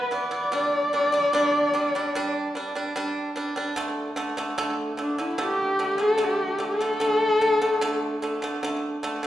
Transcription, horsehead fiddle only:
0.00 0.14 B4 loud
0.12 2.96 D5 loud
5.01 5.22 D4 medium
5.20 5.43 E4 medium
5.41 6.04 G4 loud
6.03 6.26 A4 loud
6.24 6.66 G4 loud
6.65 8.24 A4 loud

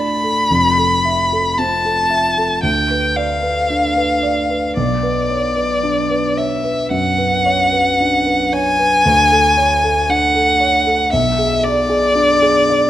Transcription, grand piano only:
0.00 0.52 A2 soft
0.00 0.53 D4 soft
0.00 0.23 A4 soft
0.00 0.52 D5 soft
0.23 0.51 A4 soft
0.50 2.59 F1 soft
0.50 2.59 F2 soft
0.78 1.21 A4 soft
1.05 1.47 E5 soft
1.32 1.74 A4 soft
1.59 2.00 C4 soft
1.85 2.26 A4 soft
2.10 2.52 E5 soft
2.38 2.64 A4 soft
2.63 4.73 D2 soft
2.91 3.33 B4 soft
3.17 3.59 D5 soft
3.43 3.86 B4 soft
3.70 4.13 D4 soft
3.97 4.39 B4 soft
4.23 4.66 D5 soft
4.50 4.77 B4 soft
4.77 6.87 B1 soft
5.03 5.46 B4 soft
5.30 5.72 C#5 soft
5.56 5.99 B4 soft
5.83 6.26 D4 soft
6.10 6.53 B4 soft
6.37 6.80 C#5 soft
6.64 7.08 B4 soft
6.91 7.35 F#2 soft
7.18 7.62 B4 soft
7.46 7.89 C#5 soft
7.73 8.16 B4 soft
8.00 8.43 D4 soft
8.27 8.69 B4 soft
8.53 8.95 C#5 medium
8.79 9.05 B4 soft
9.05 11.09 D2 medium
9.31 9.73 A4 soft
9.57 9.99 C#5 medium
9.84 10.25 A4 soft
10.09 10.51 D4 soft
10.35 10.76 A4 soft
10.60 11.02 C#5 soft
10.87 11.13 A4 soft
11.13 12.90 B1 medium
11.38 11.79 G#4 soft
11.64 12.05 D5 medium
11.89 12.32 G#4 medium
12.15 12.59 D4 soft
12.42 12.88 G#4 medium
12.70 12.90 D5 medium

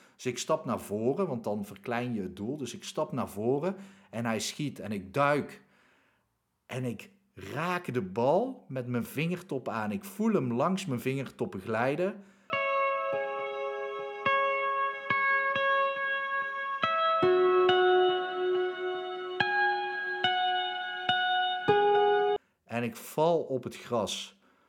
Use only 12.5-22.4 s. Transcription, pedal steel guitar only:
12.53 14.25 C#5 medium
14.26 15.09 C#5 medium
15.10 15.54 C#5 medium
15.56 16.87 C#5 medium
16.83 17.69 E5 medium
17.69 19.40 F#5 loud
19.40 20.24 G#5 loud
20.24 21.08 F#5 medium
21.09 22.34 F#5 medium

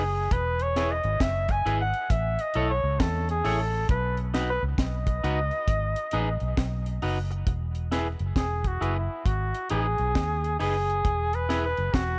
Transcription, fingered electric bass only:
0.00 0.27 F#1 medium
0.32 1.00 E1 medium
1.05 1.19 G#1 loud
1.66 1.91 G#1 loud
2.10 2.36 A1 medium
2.56 2.81 B1 medium
2.84 2.98 C#2 medium
3.00 3.41 E2 loud
3.45 3.85 A1 medium
3.89 4.58 B1 loud
4.63 4.77 C#2 medium
4.78 5.19 B1 loud
5.24 5.49 C#2 loud
5.68 5.94 G#1 loud
6.13 6.39 A1 loud
6.41 6.56 B1 medium
6.58 6.98 B1 loud
7.03 7.43 F#1 medium
7.47 8.16 E1 loud
8.20 8.35 F#1 medium
8.36 8.77 E1 loud
8.82 9.07 F#1 loud
9.26 9.52 G#1 medium
9.71 9.97 A1 medium
9.99 10.14 B1 loud
10.16 10.56 D#2 loud
10.61 11.01 F#1 medium
11.05 11.74 E1 loud
11.78 11.93 F#1 medium
11.94 12.18 E1 medium

